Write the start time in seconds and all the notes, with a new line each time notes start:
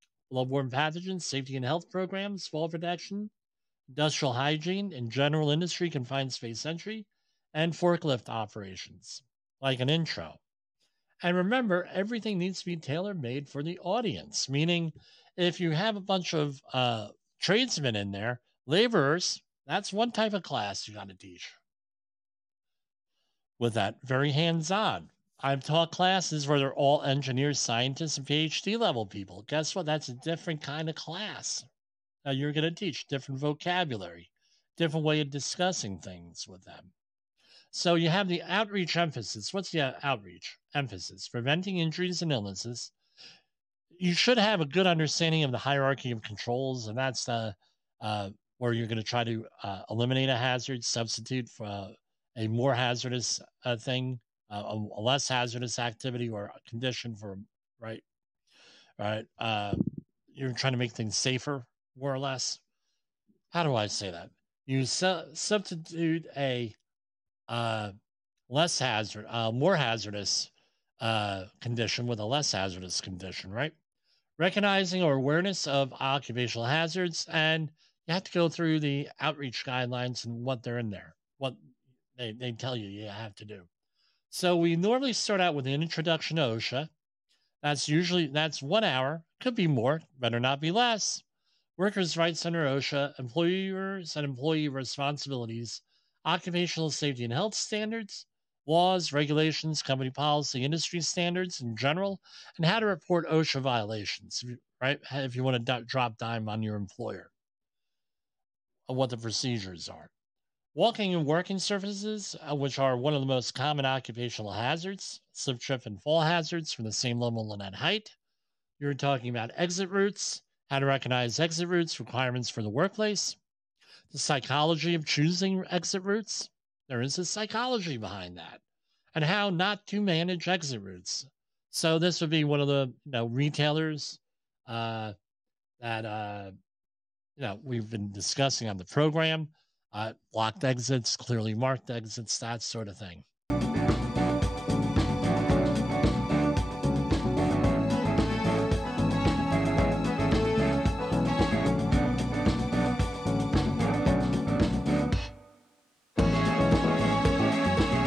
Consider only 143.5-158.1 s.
Already playing: B1 D3 F#3 A3 C#4 B4 F#5 A5 D6
143.61 muted clean electric guitar stroke, closed hi-hat, muted conga, high conga
143.74 A1 D4 F#4 A4, closed hi-hat
143.88 B1, kick, snare, high conga
144.02 muted clean electric guitar stroke, closed hi-hat, high conga
144.15 B1 D4 F#4 A4, open hi-hat, muted conga, low conga
144.29 muted clean electric guitar stroke, closed hi-hat
144.42 muted clean electric guitar stroke, kick, closed hi-hat, muted conga
144.56 muted clean electric guitar stroke, closed hi-hat
144.68 A1 D3 F#3 A3 C#4, closed hi-hat, muted conga
144.82 muted clean electric guitar stroke, closed hi-hat
144.96 F#1, muted clean electric guitar stroke, kick, snare, muted conga
145.09 muted clean electric guitar stroke, closed hi-hat, high conga
145.22 A1 D4 F#4 A4, closed hi-hat, low conga
145.36 D4 F#4 A4, closed hi-hat
145.49 B1 D3 F#3 A3 C#4 D4 F#4 A4, kick, closed hi-hat, muted conga, low conga
145.63 muted clean electric guitar stroke, snare
145.75 muted clean electric guitar stroke, closed hi-hat, high conga
145.90 A1 D4 F#4 A4, closed hi-hat
146.03 B1, kick, snare, muted conga, high conga
146.16 muted clean electric guitar stroke, high conga
146.29 D2 D4 F#4 A4, open hi-hat, low conga
146.43 muted clean electric guitar stroke, closed hi-hat
146.57 muted clean electric guitar stroke, kick, closed hi-hat, muted conga
146.71 muted clean electric guitar stroke, closed hi-hat
146.83 C#2 D3 F#3 A3 C#4, closed hi-hat, muted conga
146.96 muted clean electric guitar stroke, closed hi-hat
147.10 muted clean electric guitar stroke, kick, snare, muted conga
147.23 B1 C#4 F#4, muted clean electric guitar stroke, high conga
147.37 F#1 A3 D4 F#4 A4, open hi-hat, muted conga, low conga
147.50 G#1 F#3 B3 D4 F#4 A4, closed hi-hat
147.63 A1 E3 G#3 B3 C#4 E4 G#4 C#5 G#5 E6, kick, closed hi-hat, muted conga, low conga
147.77 muted clean electric guitar stroke
147.90 B3 B4, muted clean electric guitar stroke, closed hi-hat, muted conga, high conga
148.05 G#1 A3 C#4 E4 G#4 A4, closed hi-hat
148.17 A1 A3 A4, kick, snare, muted conga, high conga
148.30 muted clean electric guitar stroke, closed hi-hat, high conga
148.44 A1 C#4 E4 G#4, open hi-hat, low conga
148.58 muted clean electric guitar stroke, closed hi-hat
148.71 muted clean electric guitar stroke, kick, closed hi-hat, muted conga
148.84 B3 B4, muted clean electric guitar stroke
148.98 G#1 E3 G#3 B3 C#4, closed hi-hat, muted conga
149.10 C#4 C#5, muted clean electric guitar stroke, closed hi-hat
149.24 E1, muted clean electric guitar stroke, kick, snare, muted conga
149.37 muted clean electric guitar stroke, high conga
149.51 G#1 C#4 E4 G#4, closed hi-hat, low conga
149.64 C#4 E4 G#4, closed hi-hat
149.77 A1 E3 G#3 B3 C#4 E4 G#4, kick, closed hi-hat, muted conga, low conga
149.91 muted clean electric guitar stroke, closed hi-hat
150.04 B3 B4, muted clean electric guitar stroke, closed hi-hat, high conga
150.18 G#1 A3 C#4 E4 G#4 A4, closed hi-hat
150.31 A1 A3 A4, kick, snare, muted conga, high conga
150.45 muted clean electric guitar stroke, closed hi-hat, high conga
150.57 C#2 C#4 E4 G#4, open hi-hat, muted conga, low conga
150.72 muted clean electric guitar stroke, closed hi-hat
150.85 muted clean electric guitar stroke, kick, closed hi-hat
150.98 B3 B4, muted clean electric guitar stroke
151.11 B1 E3 G#3 B3 C#4, closed hi-hat, muted conga
151.25 C#4 C#5, muted clean electric guitar stroke, closed hi-hat
151.38 muted clean electric guitar stroke, kick, snare, muted conga
151.51 A1 C#4 E4 G#4, closed hi-hat, high conga
151.65 B1 D3 F#3 A3 C#4 B4 F#5 D6, muted clean electric guitar stroke, closed hi-hat, muted conga, low conga
151.78 A1, muted clean electric guitar stroke, closed hi-hat
151.91 B1 B3 D4 A4, kick, closed hi-hat, muted conga, low conga
152.05 muted clean electric guitar stroke
152.18 muted clean electric guitar stroke, closed hi-hat, high conga
152.32 A1 B3 D4 A4, closed hi-hat
152.45 B1, kick, snare, high conga
152.58 muted clean electric guitar stroke, closed hi-hat, high conga
152.72 B1 B3 D4 A4, open hi-hat, muted conga, low conga
152.86 muted clean electric guitar stroke, closed hi-hat
152.99 muted clean electric guitar stroke, kick, closed hi-hat, muted conga
153.13 muted clean electric guitar stroke, closed hi-hat
153.25 A1 D3 F#3 A3 C#4, closed hi-hat
153.39 muted clean electric guitar stroke, closed hi-hat
153.52 F#1, muted clean electric guitar stroke, kick, snare, muted conga
153.65 muted clean electric guitar stroke, high conga
153.79 A1 B3 D4 A4, closed hi-hat, muted conga, low conga
153.93 B3 D4 A4, closed hi-hat
154.05 B1 D3 F#3 A3 B3 C#4 D4 A4, kick, closed hi-hat, muted conga, low conga
154.19 muted clean electric guitar stroke, snare, closed hi-hat
154.33 muted clean electric guitar stroke, closed hi-hat, muted conga, high conga
154.47 A1 B3 D4 A4, closed hi-hat
154.60 B1, kick, snare, high conga
154.73 muted clean electric guitar stroke, closed hi-hat, high conga
154.86 D2 B3 D4 A4, open hi-hat, low conga
154.99 muted clean electric guitar stroke, closed hi-hat
155.12 kick, crash
156.18 A1 E3 G#3 B3 C#4 C#5 G#5 A5 E6, muted clean electric guitar stroke, kick, crash, cowbell, muted conga, low conga
156.32 A3 C#4 G#4, snare, closed hi-hat
156.45 A3 C#4 G#4, closed hi-hat, muted conga, high conga
156.58 B1 E3 G#3 B3 C#4, muted clean electric guitar stroke, closed hi-hat
156.71 muted clean electric guitar stroke, kick, snare, cowbell, muted conga, high conga
156.84 E3 G#3 B3 C#4 G#4, high conga
156.88 A3 C#4
156.98 A1 A3 C#4 G#4, open hi-hat, muted conga, low conga
157.12 muted clean electric guitar stroke, closed hi-hat
157.25 muted fingered electric bass stroke, muted clean electric guitar stroke, kick, closed hi-hat, cowbell, muted conga
157.39 A2 A3 C#4 G#4
157.52 A3 C#4 G#4, closed hi-hat, muted conga
157.64 F#2, muted clean electric guitar stroke, closed hi-hat, high conga
157.77 muted clean electric guitar stroke, kick, snare, cowbell, muted conga
157.91 B1 A3 C#4 G#4, closed hi-hat, high conga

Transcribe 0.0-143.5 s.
bloodborne pathogens, safety and health programs, fall protection, industrial hygiene, and general industry confined space entry, and forklift operations, like an intro. And remember, everything needs to be tailor made for the audience, meaning if you have a bunch of uh, tradesmen in there, laborers, that's one type of class you got to teach. With that, very hands on. I've taught classes where they're all engineers, scientists, and PhD level people. Guess what? That's a different kind of class. Now you're going to teach different vocabulary, different way of discussing things with them. So you have the outreach emphasis. What's the outreach emphasis? Preventing injuries and illnesses. You should have a good understanding of the hierarchy of controls, and that's the uh, where you're going to try to uh, eliminate a hazard, substitute for uh, a more hazardous uh, thing, uh, a, less hazardous activity or condition for right, right. Uh, you're trying to make things safer, more or less. How do I say that? You su- substitute a uh, less hazard, uh, more hazardous uh, condition with a less hazardous condition, right? Recognizing or awareness of occupational hazards, and you have to go through the outreach guidelines and what they're in there, what they, they tell you you have to do. So we normally start out with an introduction to OSHA. That's usually that's one hour, could be more, better not be less. Workers' rights under OSHA, employers and employee responsibilities, occupational safety and health standards, laws, regulations, company policy, industry standards in general, and how to report OSHA violations, right? If you want to drop dime on your employer, what the procedures are. Walking and working surfaces, uh, which are one of the most common occupational hazards, slip, trip, and fall hazards from the same level and at height. You're talking about exit routes, how to recognize exit routes, requirements for the workplace, the psychology of choosing exit routes. There is a psychology behind that, and how not to manage exit routes. So this would be one of the you know retailers uh, that uh, you know we've been discussing on the program uh, blocked exits, clearly marked exits, that sort of thing.